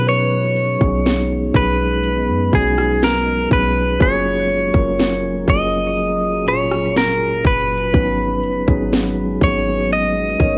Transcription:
Already playing: 808-style bass B2, tine electric piano F#3 B3 C#4 D#4 G#4, ambient pad G#3 B3 D#4
0.07 synth pluck B4, clean electric guitar C#5, closed hi-hat
0.56 closed hi-hat
0.79 808-style bass B1, tine electric piano F#3 B3 C#4 D#4 G#4, kick
1.06 snare, closed hi-hat
1.53 808-style bass B1, tine electric piano F#3 B3 C#4 D#4 G#4, clean electric guitar B4, kick, closed hi-hat
2.04 closed hi-hat
2.28 808-style bass F#2
2.51 808-style bass B1, tine electric piano F#3 B3 C#4 D#4 F#4, clean electric guitar G#4, kick, closed hi-hat
2.78 cross-stick
3.02 clean electric guitar A#4, snare, closed hi-hat
3.50 808-style bass B1, tine electric piano F#3 B3 C#4 D#4 G#4, clean electric guitar B4, kick, closed hi-hat
3.99 808-style bass F#1, tine electric piano F#3 A#3 C#4 F4 G#4, ambient pad F#3 F4 G#4 A#5, clean electric guitar C#5, kick, closed hi-hat
4.49 closed hi-hat
4.73 808-style bass F#1, tine electric piano F#3 A#3 C#4 F4 A#4, kick
4.99 snare, closed hi-hat
5.46 808-style bass F#1, tine electric piano F#3 A#3 C#4 F4 G#4, clean electric guitar D#5, kick, closed hi-hat
5.97 closed hi-hat
6.45 tine electric piano A#2 F#3 C#4 F4 G#4, clean electric guitar C#5, closed hi-hat
6.71 cross-stick
6.96 clean electric guitar A#4, snare, closed hi-hat
7.45 808-style bass F#1, clean electric guitar B4, kick, closed hi-hat
7.61 closed hi-hat
7.77 closed hi-hat
7.92 808-style bass G#1, tine electric piano F#3 B3 C#4 D#4 B4, ambient pad F#3 G#3 B3, kick, closed hi-hat
8.43 808-style bass F#1, closed hi-hat
8.66 808-style bass G#1, tine electric piano F#3 B3 C#4 D#4 G#4, kick
8.92 snare, closed hi-hat
9.40 808-style bass G#1, tine electric piano F#3 A#3 C#4 D#4 G#4, clean electric guitar C#5, kick, closed hi-hat
9.47 tine electric piano B3
9.91 clean electric guitar D#5, closed hi-hat
10.38 808-style bass G#1, tine electric piano F#3 B3 C#4 D#4 A#4, synth pluck C#5, kick, closed hi-hat

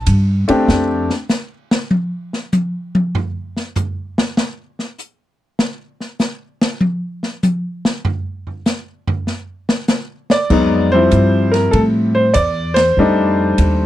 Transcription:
0.06 upright bass G2, kick, hi-hat pedal, ride
0.48 upright piano A3 C4 D4 G4, muted upright bass stroke, ride
0.68 upright bass F2, snare
1.10 snare
1.29 snare, hi-hat pedal
1.71 snare
1.91 high tom
2.33 snare
2.52 hi-hat pedal, high tom
2.95 high tom
3.15 floor tom
3.57 snare
3.76 floor tom, hi-hat pedal
4.18 snare
4.37 snare
4.79 snare
4.98 hi-hat pedal
5.59 snare
6.00 snare
6.19 snare, hi-hat pedal
6.61 snare
6.81 high tom
7.23 snare
7.43 hi-hat pedal, high tom
7.85 snare
8.05 floor tom
8.47 floor tom
8.66 snare, hi-hat pedal
9.08 floor tom
9.27 snare
9.69 snare
9.88 snare, hi-hat pedal
10.30 upright piano D5, snare
10.50 upright bass F2, upright piano F#3 G#3 B3 D#4, kick, crash
10.92 upright piano F3 G3 C4 E4 C5
11.11 upright bass G2, kick, hi-hat pedal, ride
11.52 upright piano A#4, snare, ride
11.71 upright bass A2, upright piano A4, kick, ride
12.15 upright piano C5
12.34 upright bass E2, upright piano D5, kick, hi-hat pedal, ride
12.74 upright piano C5, snare, ride
12.97 upright bass F2, upright piano G3 A3 D4 D#4
13.58 upright bass D#2, kick, hi-hat pedal, ride

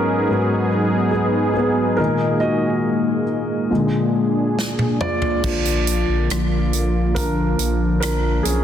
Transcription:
Already playing: grand piano G#2 F#3 B3 C#4 D#4 F#4 A#4 B4 C#5, analog synth pad F#3 B3 D#4 G#4
0.28 grand piano G#2 F#3 B3
1.11 grand piano B3 G#4
1.54 grand piano B3 G#4
1.97 grand piano A#2 D#3 G#3 D#4 A#4, analog synth pad G#3 A#3
2.40 grand piano F#4 D#5
3.70 grand piano A#2 D3 G#3, analog synth pad D4 G#4
4.59 snare
4.79 high tom
5.01 grand piano F4 D5, mid tom
5.22 floor tom
5.44 sub bass A#1, analog synth pad D3 F3 A#3 F4, grand piano F3 A#3 D4, kick, crash
5.65 closed hi-hat
5.87 closed hi-hat
6.09 sub bass A#1
6.30 sub bass A#1, cross-stick, closed hi-hat
6.73 closed hi-hat
7.15 grand piano D4 A#4, kick, closed hi-hat
7.59 sub bass A#1, closed hi-hat
8.00 grand piano D4 A#4, cross-stick, closed hi-hat
8.43 sub bass B1, grand piano C#4 G#4, closed hi-hat

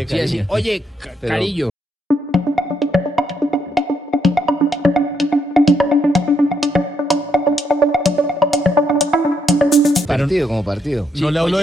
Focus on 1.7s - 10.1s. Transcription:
2.10 synth arpeggio sound D4
2.34 analog synth bass D2, synth arpeggio sound D4, closed hi-hat, low conga, low woodblock
2.47 analog synth bass A1, synth arpeggio sound D4
2.58 low woodblock
2.70 synth arpeggio sound D4
2.82 synth arpeggio sound D4, closed hi-hat
2.94 high bongo, low conga, low woodblock
3.05 synth arpeggio sound D4
3.18 synth arpeggio sound D4, high woodblock, low woodblock
3.29 analog synth bass A1, closed hi-hat
3.42 synth arpeggio sound D4
3.53 synth arpeggio sound D4, low woodblock
3.66 analog synth bass D2
3.77 synth arpeggio sound D4, closed hi-hat, low woodblock
3.89 synth arpeggio sound D4
4.13 synth arpeggio sound D4, low woodblock
4.25 analog synth bass D2, synth arpeggio sound D4, closed hi-hat, low conga
4.37 analog synth bass A1, low woodblock
4.48 synth arpeggio sound D4, high woodblock
4.61 synth arpeggio sound D4
4.72 closed hi-hat, low woodblock
4.85 synth arpeggio sound D4, high bongo, low conga
4.96 analog synth bass A1, synth arpeggio sound D4, low woodblock
5.09 analog synth bass A1
5.20 synth arpeggio sound D4, closed hi-hat
5.32 synth arpeggio sound D4, low woodblock
5.56 synth arpeggio sound D4, low woodblock
5.67 analog synth bass D2, synth arpeggio sound D4, closed hi-hat, low conga
5.80 analog synth bass D2, high bongo, high woodblock
5.91 synth arpeggio sound D4, low woodblock
6.04 synth arpeggio sound D4
6.15 analog synth bass D2, closed hi-hat, low conga, low woodblock
6.28 analog synth bass A1, synth arpeggio sound D4
6.39 synth arpeggio sound D4
6.51 low woodblock
6.63 synth arpeggio sound D4, closed hi-hat
6.75 synth arpeggio sound D4, high bongo, low conga, low woodblock
6.99 synth arpeggio sound D4
7.10 analog synth bass A1, synth arpeggio sound D4, closed hi-hat, high woodblock, low woodblock
7.34 synth arpeggio sound D4, low woodblock
7.47 analog synth bass D2, synth arpeggio sound D4
7.58 closed hi-hat
7.71 synth arpeggio sound D4, low woodblock
7.82 synth arpeggio sound D4
7.94 low woodblock
8.05 analog synth bass D2, synth arpeggio sound D4, closed hi-hat, low conga
8.18 analog synth bass A1, synth arpeggio sound D4
8.29 low woodblock
8.42 synth arpeggio sound D4, high woodblock
8.53 synth arpeggio sound D4, closed hi-hat, low woodblock
8.66 high bongo, low conga
8.77 analog synth bass A1, synth arpeggio sound D4
8.89 analog synth bass A1, synth arpeggio sound D4, low woodblock
9.01 synth arpeggio sound D4, closed hi-hat
9.13 synth arpeggio sound E4, low woodblock
9.25 synth arpeggio sound D4
9.48 analog synth bass D2, synth arpeggio sound D4, closed hi-hat, low conga, low woodblock
9.61 analog synth bass D2, synth arpeggio sound D4, high bongo
9.72 synth arpeggio sound D4, shaker
9.85 synth arpeggio sound D4, shaker
9.96 analog synth bass D2, closed hi-hat, low conga, low woodblock, shaker

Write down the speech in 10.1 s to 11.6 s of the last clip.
Partido como partido. Sí, no le hablo oye.